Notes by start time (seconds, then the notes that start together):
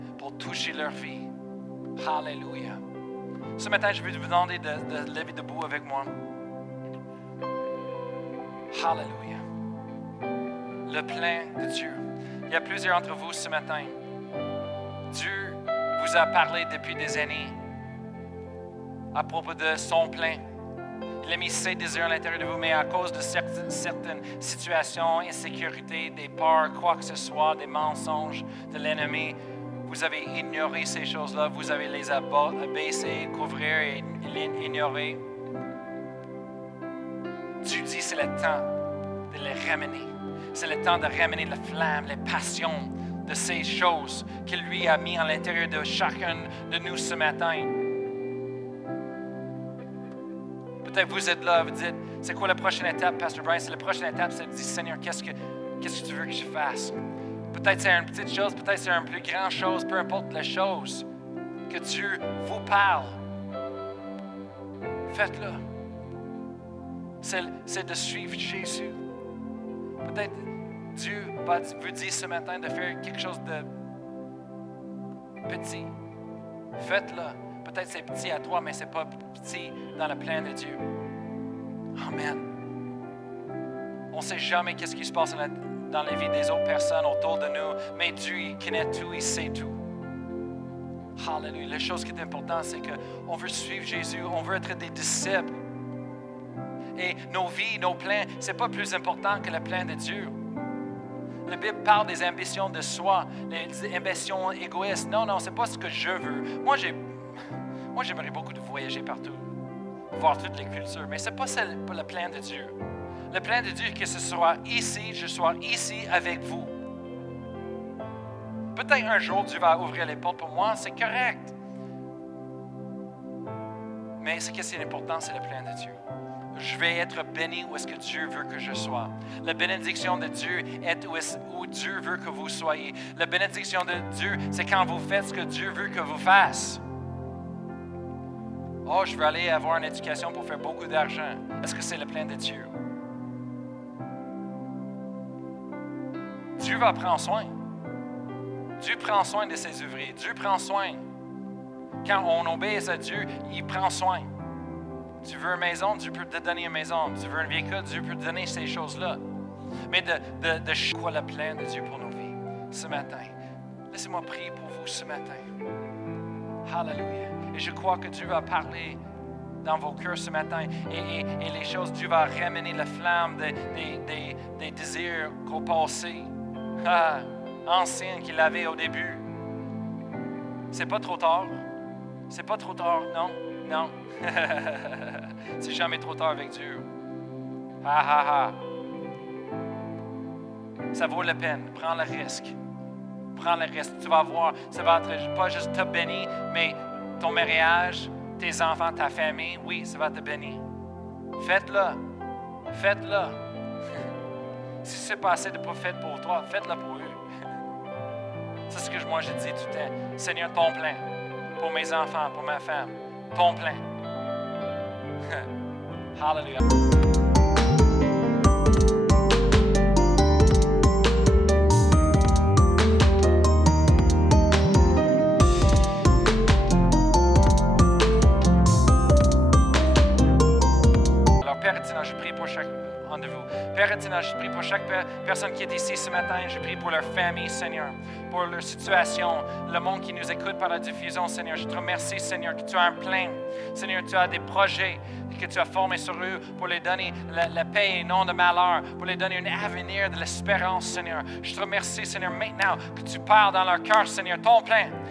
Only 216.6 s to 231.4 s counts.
Already playing: C2 A#2 C3 D#3 A#3 C4 G4
216.70 C3 C4 C5 A#5, closed hi-hat
216.92 C2 D#3 A#3 A#4, kick, closed hi-hat
217.03 kick
217.14 closed hi-hat
217.35 C2 D#3 G3 G4 A5, kick, closed hi-hat
217.57 A#3 A#4 G5, clap, closed hi-hat
217.68 D#3
217.78 C2 D#3 A3 A4 A#5, kick, closed hi-hat
218.01 G3 C4 G4
218.23 A#3
218.44 G1 D3 G3 G4 D6, kick, closed hi-hat
218.66 G1 G3 A3 A4, kick, closed hi-hat
218.73 kick, closed hi-hat
218.81 closed hi-hat
218.88 closed hi-hat
219.09 G1 G3 G4 C6, kick, closed hi-hat
219.31 A#3 A#4, clap, closed hi-hat
219.52 G1 G3 A3 A4, kick, clap, closed hi-hat
219.75 G3 G4 D5, closed hi-hat
219.96 F3 D4 F4 A#5, closed hi-hat
220.18 D2 D3 G3 G4 G5, closed hi-hat
220.40 G1 G3 A3 A4, kick, closed hi-hat
220.47 kick, closed hi-hat
220.55 closed hi-hat
220.62 closed hi-hat
220.73 F1
220.83 A#1 G3 G4 C6, kick, closed hi-hat
221.05 A#3 A#4, clap, closed hi-hat
221.26 D2 G3 A3 A4, kick, closed hi-hat
221.48 G3 G4 D5, closed hi-hat
221.70 A#2 D4 A#5, open hi-hat
221.81 D2
221.92 D#2 D#3 D#4 D#5 D#6, kick, closed hi-hat
222.14 D#2 G3 G4, kick, closed hi-hat
222.21 kick, closed hi-hat
222.28 closed hi-hat
222.36 closed hi-hat
222.46 G2
222.57 D#2 F3 G3 F4 D6, kick, closed hi-hat
222.79 A3 A4, clap, closed hi-hat
223.00 D#2 G3 G4, kick, clap, closed hi-hat
223.22 F3 F4 D#5, closed hi-hat
223.44 D#4 D#5 C6, closed hi-hat
223.66 D#3 D#4 D#5 A#5, closed hi-hat, swell
223.88 D#2 F3 G3 F4, kick, closed hi-hat
223.99 kick
224.10 closed hi-hat
224.31 D#2 G3 D#4 D#5 A5, kick, closed hi-hat
224.53 G3 G4 G5, clap, closed hi-hat
224.64 G3
224.74 D#2 F3 G3 F4 A#5, kick, closed hi-hat
224.96 D#4 D#5
225.18 D#4
225.40 F1 C3 F3 A3 F4 D6, kick, closed hi-hat, crash
225.62 F1 G3 G4, kick, closed hi-hat
225.69 kick, closed hi-hat
225.76 closed hi-hat
225.84 closed hi-hat
226.05 F1 A2 C3 F3 F4 C6, kick, closed hi-hat
226.27 A3 A4, clap, closed hi-hat
226.48 F1 G3 G4, kick, clap, closed hi-hat
226.70 A2 C3 F3 F4, closed hi-hat
226.92 D#4 D#5 A#5, closed hi-hat
227.14 C2 F3 F4 A5, closed hi-hat
227.36 F1 G3 G4, kick, closed hi-hat
227.43 kick, closed hi-hat
227.50 closed hi-hat
227.58 closed hi-hat
227.68 D#1
227.79 A1 A2 C3 F3 F4 D6, kick, closed hi-hat
228.01 A3 A4, clap, closed hi-hat
228.22 C2 G3 G4, kick, closed hi-hat
228.44 A2 C3 F3 F4, closed hi-hat
228.66 A2 C6, open hi-hat
228.77 C2
228.88 C2 A#2 D#3 G3 C4 C5 D#6, kick, closed hi-hat
229.10 C2 D4 D5, kick, closed hi-hat
229.17 kick, closed hi-hat
229.24 closed hi-hat
229.32 closed hi-hat
229.42 D#2
229.53 C2 A#2 C3 D#3 C4 C5 D6, kick, closed hi-hat
229.75 D#4 D#5, clap, closed hi-hat
229.96 C2 D4 D5, kick, clap, closed hi-hat
230.18 A#2 C3 D#3 C4 C5, closed hi-hat
230.40 A#3 A#4 C6, closed hi-hat
230.61 C4 C5 A#5, closed hi-hat
230.83 C2 A#3 A#4, kick, closed hi-hat
230.94 kick
231.05 closed hi-hat
231.26 C2 A#2 C3 D#3 G3 G4 A5, kick, closed hi-hat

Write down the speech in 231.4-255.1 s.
Alors, Père je prie pour chaque de vous. Père éternel, je prie pour chaque personne qui est ici ce matin. Je prie pour leur famille, Seigneur, pour leur situation, le monde qui nous écoute par la diffusion, Seigneur. Je te remercie, Seigneur, que tu as un plein. Seigneur, tu as des projets que tu as formés sur eux pour les donner la, paix et non de malheur, pour les donner un avenir de l'espérance, Seigneur. Je te remercie, Seigneur, maintenant que tu parles dans leur cœur, Seigneur, ton plein.